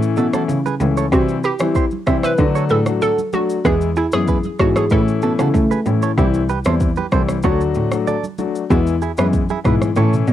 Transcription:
Already playing: cello A2, grand piano E3 A3 C#4 E4
0.03 shaker
0.17 cello B2, clean electric guitar F#4 A4, shaker
0.34 grand piano E3 A3 C#4 E4, clean electric guitar F#4 A4, cross-stick, high conga, shaker
0.49 cello C#3, low conga, shaker
0.66 clean electric guitar G#4 B4, high conga, shaker
0.80 cello C#2, grand piano E3 A3 C#4 E4, high conga, shaker
0.97 clean electric guitar A4 C#5, shaker
1.12 cello C3, grand piano E3 G3 C4 E4, synth pluck F#4, clean electric guitar G4 C5, kick, shaker
1.28 shaker
1.44 synth pluck G4, clean electric guitar G4 B4, shaker
1.59 cello E3, grand piano E3 G3 C4 E4, cross-stick, shaker
1.75 clean electric guitar G4 C5, kick, shaker
1.91 high conga, shaker
2.07 cello C3, grand piano E3 G3 C4 E4, clean electric guitar C5 E5, kick, cross-stick, low conga, shaker
2.23 synth pluck B4, clean electric guitar C5 E5, cross-stick, high conga, shaker
2.37 cello D3, grand piano F#3 A3 D4 F#4, kick, low conga, shaker
2.55 clean electric guitar A4 C#5, shaker
2.69 cello A2, clean electric guitar G#4 B4, synth pluck A4, shaker
2.86 grand piano F#3 A3 D4 F#4, cross-stick, high conga, shaker
3.02 clean electric guitar F#4 A4, synth pluck A4, low conga, shaker
3.18 high conga, shaker
3.33 grand piano F#3 A3 D4 F#4, synth pluck F#4, high conga, shaker
3.50 shaker
3.65 cello E2, grand piano E3 G#3 B3 E4, synth pluck G#4, clean electric guitar G#4 B4, kick, low conga, shaker
3.81 shaker
3.96 synth pluck E4, clean electric guitar E4 G#4, shaker
4.12 cello F#2, grand piano E3 G#3 B3 E4, synth pluck G#4, cross-stick, shaker
4.27 clean electric guitar G#4 B4, kick, shaker
4.43 high conga, shaker
4.59 cello G#2, grand piano E3 G#3 B3 E4, synth pluck F#4, clean electric guitar A4 C#5, kick, cross-stick, low conga, shaker
4.76 synth pluck G#4, clean electric guitar A4 C#5, cross-stick, high conga, shaker
4.90 cello A2, grand piano E3 A3 C#4 E4, clean electric guitar E4 B4, synth pluck A4, kick, low conga, shaker
5.08 shaker
5.22 cello B2, clean electric guitar F#4 A4, shaker
5.39 cello C#3, grand piano E3 A3 C#4 E4, clean electric guitar F#4 A4, cross-stick, high conga, shaker
5.54 cello A3, kick, low conga, shaker
5.71 clean electric guitar G#4 B4, high conga, shaker
5.86 cello A2, grand piano E3 A3 C#4 E4, high conga, shaker
6.02 clean electric guitar A4 C#5, shaker
6.17 cello C2, grand piano E3 G3 C4 E4, clean electric guitar E4 G4, kick, low conga, shaker
6.34 shaker
6.49 clean electric guitar G4 B4, shaker
6.64 cello E2, grand piano E3 G3 C4 E4, clean electric guitar A4 C5, cross-stick, shaker
6.80 kick, shaker
6.96 clean electric guitar G4 B4, high conga, shaker
7.12 cello C2, grand piano E3 G3 C4 E4, clean electric guitar A4 C5, kick, cross-stick, low conga, shaker
7.29 cross-stick, high conga, shaker
7.43 cello D2, grand piano F#3 A3 D4 F#4, clean electric guitar A4 C#5, kick, low conga, shaker
7.61 shaker
7.75 cello A2, shaker
7.92 grand piano F#3 A3 D4 F#4, cross-stick, high conga, shaker
8.07 clean electric guitar A4 D5, low conga, shaker
8.24 high conga, shaker
8.38 grand piano F#3 A3 D4 F#4, high conga, shaker
8.55 shaker
8.70 cello E2, grand piano E3 G#3 B3 E4, clean electric guitar B3 F#4, kick, low conga, shaker
8.87 shaker
9.02 clean electric guitar E4 G#4, shaker
9.17 cello F#2, grand piano E3 G#3 B3 E4, clean electric guitar G#4 B4, cross-stick, shaker
9.33 kick, shaker
9.49 clean electric guitar E4 G#4, high conga, shaker
9.65 cello G#2, grand piano E3 G#3 B3 E4, clean electric guitar G#4 B4, kick, cross-stick, mid tom, low conga, shaker
9.82 cross-stick, high conga, shaker
9.96 cello A2, grand piano E3 A3 C#4 E4, clean electric guitar A4 C#5, low conga, shaker
10.13 mid tom, shaker
10.27 cello B2, shaker

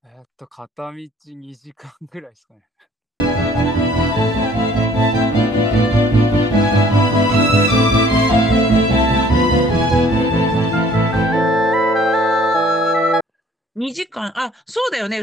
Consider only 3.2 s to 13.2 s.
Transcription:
Already playing: viola section B3 D4, violin section E4 E5 G#5
3.36 double bass section E1, cello section E2, viola section B3 D4, violin section E4 E5
3.56 double bass section E1, cello section E2, viola section B3 D4, violin section E4 E5 G#5
3.66 violin section A5
3.75 double bass section E1, cello section E2, viola section B3 D4, violin section E4 E5 B5
3.94 double bass section E1, cello section E2, viola section B3 D4, violin section E4 E5
4.15 double bass section A1, cello section A2, viola section A3 C4, violin section E4 E5 A5
4.35 double bass section A1, cello section A2, viola section A3 C4, violin section E4 E5
4.46 violin section G5
4.55 double bass section A1, cello section A2, viola section A3 C4, violin section E4 E5 F5
4.75 double bass section A1, cello section A2, viola section A3 C4, violin section E4 E5
4.94 double bass section A1, cello section A2, viola section A3 C4, violin section E4 E5 A5
5.14 double bass section A1, cello section A2, viola section A3 C4, violin section E4 E5 G5
5.33 double bass section A1, cello section A2, viola section B3 D4, violin section F4 D5 F5
5.53 double bass section A1, cello section A2, viola section B3 D4, violin section F4 D5
5.63 violin section E5
5.72 double bass section A1, cello section A2, viola section B3 D4, violin section F4 D5
5.92 double bass section A1, cello section A2, viola section B3 D4, violin section F4 D5
6.12 double bass section A1, cello section A2, viola section B3 D4, violin section F4 D5
6.32 double bass section A1, cello section A2, viola section B3 D4, violin section F4 D5
6.52 double bass section G#1, cello section G#2, viola section B3 D4, violin section E4 E5 G#5
6.71 double bass section G#1, cello section G#2, viola section B3 D4, violin section E4 E5
6.91 double bass section G#1, cello section G#2, viola section B3 D4, violin section E4 E5 B5
7.12 double bass section G#1, cello section G#2, viola section B3 D4, violin section E4 E5
7.31 double bass section G#1, cello section G#2, viola section B3 D4, violin section E4 E5 E6
7.51 double bass section G#1, cello section G#2, viola section B3 D4, violin section E4 E5
7.70 double bass section A1, cello section A2, viola section A3 C4, violin section E4 E5 D6
7.91 double bass section A1, cello section A2, viola section A3 C4, violin section E4 E5
8.10 double bass section A1, cello section A2, viola section A3 C4, violin section E4 E5 C6
8.30 double bass section A1, cello section A2, viola section A3 C4, violin section E4 E5 F5
8.50 double bass section A1, cello section A2, viola section A3 C4, violin section E4 E5
8.69 double bass section A1, cello section A2, viola section A3 C4, violin section E4 E5
8.90 cello section C2, double bass section C2, viola section A3 C4, violin section E4 E5 A5
9.10 cello section C2, double bass section C2, viola section A3 C4, violin section E4 E5
9.30 cello section D2, double bass section D2, viola section F3 B3, violin section F4 B4 B5
9.50 cello section D2, double bass section D2, viola section F3 B3, violin section F4 B4
9.70 double bass section E1, cello section E2, viola section E3 B3, violin section E4 B4 G#5
9.90 double bass section E1, cello section E2, viola section E3 B3, violin section E4 B4
10.11 double bass section A1, cello section A2, viola section E3 C4, violin section E4 A4 A5
10.32 double bass section A1, cello section A2, viola section E3 C4, violin section E4 A4
10.52 double bass section A1, cello section A2, viola section E3 C4, violin section E4 A4
10.73 double bass section A1, cello section A2, viola section E3 C4, violin section E4 A4, oboe F5
10.93 double bass section A1, cello section A2, viola section E3 C4, violin section E4 A4, oboe E5
11.13 double bass section A1, cello section A2, viola section E3 C4, violin section E4 A4, oboe G5
11.33 bassoon A2, clarinet C5, oboe A5, flute E6
11.73 oboe B5
11.95 oboe G5
12.14 oboe A5
12.55 bassoon E3, clarinet D5, oboe G#5
12.94 oboe E5
13.13 oboe G#5

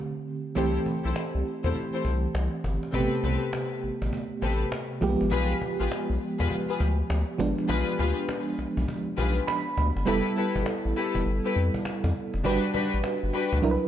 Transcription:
Already playing: fm electric piano D3 A3 C4 G4
0.55 analog synth bass C2, fm electric piano E3 A3 C4 G4, string section E4 G4 A4 C5, cajon bass
0.86 cajon bass
1.04 analog synth bass B1, string section E4 G4 A4 C5, cajon slap
1.16 cajon slap
1.35 analog synth bass C2
1.46 cajon slap
1.64 analog synth bass E2, string section E4 G4 A4 C5, cajon bass
1.75 cajon bass
1.93 string section E4 G4 A4 C5
2.05 analog synth bass C2, cajon bass
2.24 cajon slap
2.35 analog synth bass C2, cajon slap
2.64 analog synth bass G1, cajon bass
2.83 cajon slap
2.93 analog synth bass A1, fm electric piano B2 A3 B3 G4, string section C4 G4 A4 B4, cajon bass
2.99 fm electric piano C3
3.23 analog synth bass C2, string section C4 G4 A4 B4, cajon bass
3.42 cajon slap
3.53 cajon slap
3.83 analog synth bass A1, cajon slap
4.02 analog synth bass A1, cajon bass
4.13 cajon bass
4.42 analog synth bass A1, string section C4 G4 A4 B4, cajon bass
4.61 cajon slap
4.72 cajon slap
5.01 analog synth bass B1, fm electric piano F3 G#3 A#3 G4, cajon bass
5.09 fm electric piano B3
5.21 analog synth bass G#1, cajon slap
5.31 analog synth bass B1, string section F4 G4 G#4 B4, cajon bass
5.61 cajon bass
5.79 analog synth bass A1, string section F4 G4 G#4 B4, cajon slap
5.91 cajon slap
6.10 analog synth bass B1
6.21 cajon slap
6.39 analog synth bass E2, string section F4 G4 G#4 B4, cajon bass
6.51 cajon bass
6.69 string section F4 G4 G#4 B4
6.80 analog synth bass D2, cajon bass
6.99 cajon slap
7.10 analog synth bass D2, cajon slap
7.38 analog synth bass G#1, fm electric piano F3 G#3 B3 D4, cajon bass
7.58 cajon slap
7.68 analog synth bass B1, string section F4 G4 G#4 B4, cajon bass
7.98 analog synth bass D2, string section F4 G4 G#4 B4, cajon bass
8.18 cajon slap
8.29 cajon slap
8.58 analog synth bass B1, cajon slap
8.77 analog synth bass B1, cajon bass
8.88 cajon bass
9.17 analog synth bass B1, string section F4 G4 G#4 B4, cajon bass
9.37 cajon slap
9.47 fm electric piano B5, cajon slap
9.77 analog synth bass D2, cajon bass
9.96 analog synth bass G1, cajon slap
10.06 analog synth bass F1, fm electric piano G3 B3 E4 A4, string section E4 G4 A4 B4, cajon bass
10.26 cajon slap
10.37 string section E4 G4 A4 B4, cajon slap
10.56 analog synth bass G1, cajon bass
10.66 cajon slap
10.85 analog synth bass A1, cajon slap
10.96 string section E4 G4 A4 B4, cajon slap
11.15 analog synth bass F1, cajon bass
11.26 analog synth bass G1, cajon slap
11.45 string section E4 G4 A4 B4, cajon slap
11.56 analog synth bass F2, cajon slap
11.74 cajon bass
11.85 cajon slap
12.04 analog synth bass F2, cajon bass
12.34 analog synth bass F1, cajon slap
12.44 analog synth bass G1, fm electric piano G3 D4 F#4 B4, string section D4 F#4 G4 B4, cajon bass
12.64 cajon slap
12.74 string section D4 F#4 G4 B4, cajon bass
12.93 analog synth bass A1, cajon slap
13.04 cajon slap
13.23 analog synth bass G1, cajon slap
13.33 string section D4 F#4 G4 B4, cajon slap
13.52 analog synth bass D2, cajon bass
13.62 analog synth bass C2, fm electric piano F#3 D4 E4 A#4, cajon bass
13.71 fm electric piano B4
13.83 cajon slap

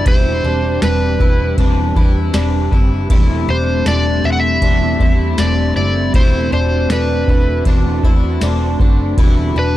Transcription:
Already playing: ambient pad E3 D4 G4
0.05 picked electric bass E1, clean electric guitar E2 E3 G3 C4 G4, ambient pad C4, twelve-string acoustic guitar E4, electric slide guitar C5, kick, ride
0.44 picked electric bass E1, clean electric guitar G3 C4 G4, twelve-string acoustic guitar D4
0.81 picked electric bass E1, clean electric guitar G3 C4 G4, twelve-string acoustic guitar D4, electric slide guitar B4, snare, ride, tambourine
0.85 clean electric guitar B4
1.19 picked electric bass E1, clean electric guitar C4 G4 B4, twelve-string acoustic guitar E4, kick
1.23 clean electric guitar G3
1.57 picked electric bass E1, clean electric guitar E2 E3 G3 C4 G4 B4, twelve-string acoustic guitar D4, kick, ride
1.94 picked electric bass E2, clean electric guitar C4 G4 B4, twelve-string acoustic guitar E4, kick
1.99 clean electric guitar G3
2.33 picked electric bass E1, clean electric guitar G3 C4 G4, twelve-string acoustic guitar D4, snare, ride, tambourine
2.37 clean electric guitar B4
2.71 picked electric bass F#1, clean electric guitar C4 G4 B4, twelve-string acoustic guitar E4, kick
2.76 clean electric guitar G3
3.09 picked electric bass E1, clean electric guitar E2 E3 G3 A3 E4 C5, ambient pad A3, twelve-string acoustic guitar E4, kick, ride
3.46 picked electric bass E1, clean electric guitar G3 E4 C5, twelve-string acoustic guitar D4
3.50 clean electric guitar A3, electric slide guitar C5
3.85 picked electric bass E1, clean electric guitar G3 A3 E4, twelve-string acoustic guitar D4, electric slide guitar D5, snare, ride, tambourine
3.89 clean electric guitar C5
4.22 picked electric bass E1, clean electric guitar G3 E4 C5, twelve-string acoustic guitar E4, electric slide guitar E5
4.27 clean electric guitar A3
4.32 electric slide guitar F#5
4.40 electric slide guitar E5
4.60 picked electric bass E1, clean electric guitar E2 E3 G3 A3 E4 C5, twelve-string acoustic guitar D4, kick, ride
4.98 picked electric bass E2, clean electric guitar G3 E4 C5, twelve-string acoustic guitar E4, kick
5.03 clean electric guitar A3
5.37 picked electric bass E1, clean electric guitar G3 A3 E4, twelve-string acoustic guitar D4, electric slide guitar D5, snare, ride, tambourine
5.41 clean electric guitar C5
5.74 picked electric bass F#1, clean electric guitar G3 E4 C5, twelve-string acoustic guitar E4, electric slide guitar D5
5.79 clean electric guitar A3
6.13 picked electric bass E1, clean electric guitar E2 E3 A3 D4 F#4 C5, ambient pad D4 F#4, twelve-string acoustic guitar E4, electric slide guitar C5, kick, ride
6.50 picked electric bass E1, twelve-string acoustic guitar D4, clean electric guitar D4 F#4 C5, electric slide guitar C5
6.55 clean electric guitar A3
6.88 picked electric bass E1, clean electric guitar A3 D4 F#4, twelve-string acoustic guitar D4, snare, ride, tambourine
6.92 electric slide guitar B4
7.28 picked electric bass E1, clean electric guitar A3 D4 F#4, twelve-string acoustic guitar E4, kick
7.64 picked electric bass E1, clean electric guitar E2 E3 A3 D4 F#4 C5, twelve-string acoustic guitar D4, kick, ride
8.02 picked electric bass E2, clean electric guitar D4 F#4 C5, twelve-string acoustic guitar E4, kick
8.07 clean electric guitar A3
8.40 picked electric bass E1, clean electric guitar A3 D4 F#4, twelve-string acoustic guitar D4, snare, ride, tambourine
8.45 clean electric guitar C5
8.78 picked electric bass F#1, twelve-string acoustic guitar D4, clean electric guitar D4 F#4 C5, kick
8.83 clean electric guitar A3
9.17 picked electric bass E1, clean electric guitar D3 E3 G3 B3 B4, ambient pad E3 B3 G4, twelve-string acoustic guitar E4, kick, ride
9.54 picked electric bass E1, clean electric guitar B3 B4, twelve-string acoustic guitar D4
9.59 clean electric guitar G3, electric slide guitar B4

